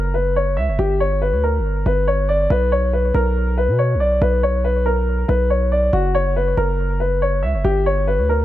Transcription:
Already playing: 808-style bass F#1, grand piano A#4
0.14 grand piano B4
0.36 grand piano C#5
0.57 808-style bass C#2, grand piano E5
0.68 808-style bass F#1
0.79 808-style bass G1, grand piano G4
1.00 grand piano C#5
1.22 grand piano B4
1.32 808-style bass D2
1.44 grand piano A#4
1.59 808-style bass G1
1.86 808-style bass G1, grand piano B4
2.08 grand piano C#5
2.29 grand piano D5
2.50 808-style bass B1, grand piano B4
2.72 grand piano C#5
2.93 grand piano B4
3.14 808-style bass B1, grand piano A#4
3.58 grand piano B4
3.68 808-style bass B2
3.79 grand piano C#5
3.95 808-style bass B1
4.00 grand piano D5
4.22 808-style bass B1, grand piano B4
4.43 grand piano C#5
4.64 grand piano B4
4.86 grand piano A#4
5.28 808-style bass B1, grand piano B4
5.50 grand piano C#5
5.72 grand piano D5
5.93 808-style bass F#1, grand piano F#4
6.15 grand piano C#5
6.36 grand piano B4
6.57 808-style bass F#1, grand piano A#4
7.00 grand piano B4
7.22 grand piano C#5
7.43 808-style bass C#2, grand piano E5
7.54 808-style bass F#1
7.64 808-style bass G1, grand piano G4
7.86 grand piano C#5
8.07 grand piano B4
8.18 808-style bass D2
8.29 grand piano A#4

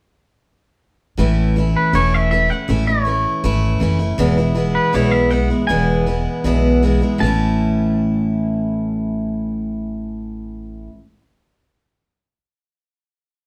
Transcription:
1.17 upright bass A1, steel-string acoustic guitar A2 E3 A3 C#4 E4
1.56 steel-string acoustic guitar E3 A3 C#4 E4
1.76 clean electric guitar B4
1.93 upright bass E1, steel-string acoustic guitar A2 E3 A3 C#4 E4, clean electric guitar C#5
2.14 clean electric guitar E5
2.31 steel-string acoustic guitar E3 A3 C#4 E4, clean electric guitar E5
2.49 steel-string acoustic guitar A3 C#4 E4, clean electric guitar F#5
2.68 upright bass A1, steel-string acoustic guitar A2 E3 A3 C#4 E4, clean electric guitar E5
2.86 steel-string acoustic guitar A3 C#4 E4, clean electric guitar C#5
3.05 steel-string acoustic guitar E3 A3 C#4 E4
3.44 upright bass G#1, steel-string acoustic guitar E3 A3 C#4 E4
3.80 upright bass F#1, steel-string acoustic guitar E3 A3 C#4 E4
3.99 steel-string acoustic guitar A3 C#4 E4
4.18 upright bass E1, steel-string acoustic guitar E2 B2 E3 G#3 B3 E4
4.37 steel-string acoustic guitar E3 G#3 B3 E4
4.55 steel-string acoustic guitar E3 G#3 B3 E4
4.75 clean electric guitar B4
4.93 upright bass B1, steel-string acoustic guitar E2 B2 E3 G#3 B3 E4, clean electric guitar C#5
5.11 clean electric guitar E5
5.30 steel-string acoustic guitar E3 G#3 B3 E4, clean electric guitar F#5
5.50 steel-string acoustic guitar E3 G#3 B3 E4
5.67 upright bass E1, steel-string acoustic guitar E2 B2 E3 G#3 B3 E4, clean electric guitar G#5
6.06 steel-string acoustic guitar E3 G#3 B3 E4
6.44 upright bass B1, steel-string acoustic guitar E2 B2 E3 G#3 B3 E4
6.83 steel-string acoustic guitar E3 G#3 B3 E4
7.01 steel-string acoustic guitar E3 G#3 B3 E4
7.18 upright bass A1, steel-string acoustic guitar A2 E3, clean electric guitar A5
7.23 steel-string acoustic guitar A3 C#4 E4

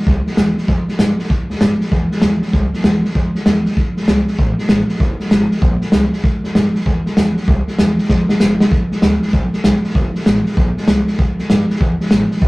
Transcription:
0.02 snare
0.07 upright bass C2, kick, snare
0.26 muted upright bass stroke, snare
0.32 snare
0.37 upright bass E2, snare, hi-hat pedal
0.57 muted upright bass stroke, snare
0.63 snare
0.68 upright bass F2, kick, snare
0.88 muted upright bass stroke, snare
0.99 upright bass G2, snare, hi-hat pedal
1.19 muted upright bass stroke, snare
1.25 snare
1.30 upright bass C2, kick, snare
1.50 upright bass E2, snare
1.55 snare
1.61 upright bass G2, snare, hi-hat pedal
1.80 muted upright bass stroke, snare
1.86 snare
1.92 upright bass E2, kick, snare
2.12 muted upright bass stroke, snare
2.17 snare
2.22 upright bass E2, snare, hi-hat pedal
2.42 muted upright bass stroke, snare
2.47 snare
2.53 upright bass C2, kick, snare
2.74 muted upright bass stroke, snare
2.79 snare
2.84 upright bass E2, snare, hi-hat pedal
3.04 muted upright bass stroke, snare
3.10 snare
3.15 upright bass F2, kick, snare
3.35 muted upright bass stroke, snare
3.46 upright bass E2, snare, hi-hat pedal
3.65 muted upright bass stroke, snare
3.71 snare
3.77 upright bass F1, kick, snare
3.97 upright bass A1, snare
4.03 snare
4.08 upright bass C2, snare, hi-hat pedal
4.28 snare
4.33 snare
4.38 upright bass A1, kick, snare
4.58 snare
4.64 snare
4.69 upright bass A1, snare, hi-hat pedal
4.89 muted upright bass stroke, snare
4.95 snare
5.00 upright bass F1, kick, snare
5.20 muted upright bass stroke, snare
5.26 snare
5.31 upright bass G#1, snare, hi-hat pedal
5.51 snare
5.57 snare
5.62 upright bass A#1, kick, snare
5.81 muted upright bass stroke, snare
5.92 upright bass C2, snare, hi-hat pedal
6.13 muted upright bass stroke, snare
6.18 snare
6.24 upright bass C2, kick, snare
6.44 upright bass E2, snare
6.55 upright bass G2, snare, hi-hat pedal
6.75 muted upright bass stroke, snare
6.80 snare
6.86 upright bass E2, kick, snare
7.06 muted upright bass stroke, snare
7.17 upright bass E2, snare, hi-hat pedal
7.37 muted upright bass stroke, snare
7.43 snare
7.48 upright bass C2, kick, snare
7.68 muted upright bass stroke, snare
7.79 upright bass E2, snare, hi-hat pedal
7.98 muted upright bass stroke, snare
8.04 snare
8.09 upright bass F2, kick, snare
8.29 muted upright bass stroke, snare
8.40 upright bass F1, snare, hi-hat pedal
8.60 muted upright bass stroke, snare
8.71 upright bass G1, kick, snare
8.92 upright bass B1, snare
9.02 upright bass D2, snare, hi-hat pedal
9.22 muted upright bass stroke, snare
9.28 snare
9.33 upright bass B1, kick, snare
9.53 muted upright bass stroke, snare
9.64 upright bass B1, snare, hi-hat pedal
9.84 muted upright bass stroke, snare
9.90 snare
9.95 upright bass F1, kick, snare
10.15 snare
10.21 snare
10.26 upright bass A1, snare, hi-hat pedal
10.46 muted upright bass stroke, snare
10.52 snare
10.57 upright bass A#1, kick, snare
10.77 muted upright bass stroke, snare
10.82 snare
10.88 upright bass C2, snare, hi-hat pedal
11.07 muted upright bass stroke, snare
11.14 snare
11.19 upright bass C2, kick, snare
11.39 upright bass E2, snare
11.50 upright bass G2, snare, hi-hat pedal
11.70 muted upright bass stroke, snare
11.76 snare
11.81 upright bass E2, kick, snare
12.00 muted upright bass stroke, snare
12.06 snare
12.11 upright bass A1, snare, hi-hat pedal
12.31 muted upright bass stroke, snare
12.37 snare
12.42 upright bass G1, kick, snare

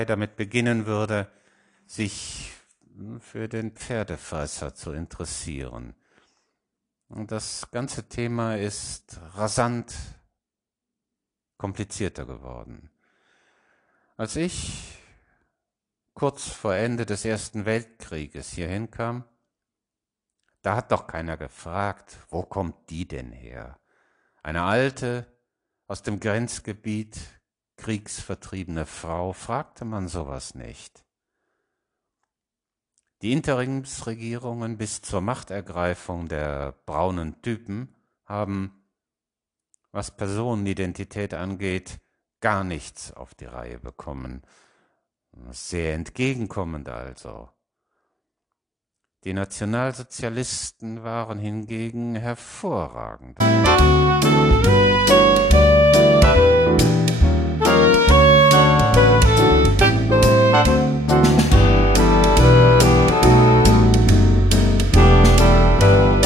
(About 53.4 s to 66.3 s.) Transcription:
Already playing: upright bass A2, hollow-body jazz guitar A2 G3 C4, saxophone section E4
53.40 hollow-body jazz guitar E4
53.63 upright bass E2, trumpet section D4 A4 C5 D5, saxophone section F#4, ride
53.78 upright bass D2, hollow-body jazz guitar D3 A3 C4 F#4, ride
54.22 hollow-body jazz guitar D3 A3 C4 F#4, grand piano E3 A3 D4 F#4, saxophone section A4, hi-hat pedal, ride
54.50 upright bass A1, kick
54.61 upright bass G1, hollow-body jazz guitar G3, saxophone section A#4, ride
54.66 hollow-body jazz guitar D4 F#4 B4, saxophone section B4
55.07 grand piano E3 A3 D4 F#4, hollow-body jazz guitar G3 D4 F#4 B4, saxophone section C#5, hi-hat pedal, ride
55.36 ride
55.50 upright bass D2, hollow-body jazz guitar G3 D4 F#4 B4, saxophone section D5, ride
55.92 grand piano E3 A3 D4 E4, hollow-body jazz guitar G3 D4 F#4 B4, hi-hat pedal, ride
56.21 trumpet section D4 G4 B4 E5, saxophone section B4, kick, ride
56.35 upright bass E2, hollow-body jazz guitar E3 D4 G4 B4
56.66 grand piano E3 A3 D4 F#4
56.78 upright bass A#2, hollow-body jazz guitar E3 D4 G4 B4, hi-hat pedal, ride
57.08 ride
57.20 upright bass D#2, hollow-body jazz guitar D#3 G3 C#4 F4
57.61 hollow-body jazz guitar D#3, grand piano F3, trumpet section D#4 G4 C#5 F5, saxophone section A4, hi-hat pedal, ride
57.65 hollow-body jazz guitar G3 C#4 F4, grand piano A#3 D#4 A#4, saxophone section A#4
57.93 muted upright bass stroke, ride
58.07 upright bass D2, hollow-body jazz guitar D3 A3 C#4 F#4, saxophone section C#5, ride
58.51 hollow-body jazz guitar D3 A3 C#4 F#4, trumpet section D4 A4 C#5 F#5, hi-hat pedal, ride
58.79 upright bass A2, ride
58.93 upright bass A1, hollow-body jazz guitar D3 A3 C#4, saxophone section B4, ride
58.97 hollow-body jazz guitar F#4
59.22 saxophone section A4, kick, ride
59.36 hollow-body jazz guitar D3 A3 C#4 F#4, grand piano E3 A3 D4 F#4, hi-hat pedal
59.50 upright bass C#2
59.64 upright bass G1, ride
59.79 upright bass A1, hollow-body jazz guitar A2 G3 C4, saxophone section G4, ride
59.83 hollow-body jazz guitar E4
60.09 grand piano E3 A3 D4 G4, saxophone section C5
60.22 upright bass A2, hollow-body jazz guitar A2 G3 C4 E4, hi-hat pedal, ride
60.51 trumpet section D4 A4 C5 F#5
60.64 upright bass D2, hollow-body jazz guitar D3 A3 C4 F#4, ride
61.08 hollow-body jazz guitar D3 A3 C4 F#4, grand piano E3 A3 D4 F#4, trumpet section D4 A4 C5 F#5, hi-hat pedal
61.23 snare
61.38 snare
61.50 upright bass G1, hollow-body jazz guitar G2 E3, saxophone section E3 B3 D4 F#4 G4, kick, crash
61.54 hollow-body jazz guitar B3 D4
61.94 hollow-body jazz guitar G2 E3 B3 D4, saxophone section G3 D4 E4 A4, hi-hat pedal, ride
62.24 ride
62.37 upright bass B1, hollow-body jazz guitar G2 E3 B3 D4, saxophone section G3 D4 E4 B4, ride
62.79 hollow-body jazz guitar G2 E3 B3 D4, saxophone section E3 B3 D4 G4, hi-hat pedal, ride
63.08 saxophone section F#3 B3 D#4 A4, muted upright bass stroke, ride
63.22 upright bass B1, hollow-body jazz guitar B2 G3 A3 D#4, grand piano F#3 A3 D#4 F#4, ride
63.64 upright bass A1, hollow-body jazz guitar B2 G3 A3 D#4, hi-hat pedal, ride
63.94 ride
64.07 upright bass F#1, hollow-body jazz guitar B2 G3 A3, ride
64.11 hollow-body jazz guitar D#4
64.50 hollow-body jazz guitar B2 G3 A3 D#4, hi-hat pedal, ride
64.80 ride
64.92 upright bass E1, hollow-body jazz guitar E3 B3 D4 G4, grand piano E3 A3 D4 G4, saxophone section B3 D4, ride
64.96 saxophone section E3 G4
65.24 snare
65.37 hollow-body jazz guitar E3 B3 D4 G4, saxophone section G3 D4 E4 A4, hi-hat pedal, ride
65.79 upright bass G1, hollow-body jazz guitar E3 B3 D4, saxophone section G3 D4 E4 B4, ride
65.83 hollow-body jazz guitar G4

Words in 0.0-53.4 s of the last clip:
damit beginnen würde, sich für den Pferdefresser zu interessieren. Und das ganze Thema ist rasant komplizierter geworden. Als ich kurz vor Ende des Ersten Weltkrieges hierhin kam, da hat doch keiner gefragt, wo kommt die denn her? Eine alte, aus dem Grenzgebiet kriegsvertriebene Frau fragte man sowas nicht. Die Interimsregierungen bis zur Machtergreifung der braunen Typen haben, was Personenidentität angeht, gar nichts auf die Reihe bekommen. Sehr entgegenkommend also. Die Nationalsozialisten waren hingegen hervorragend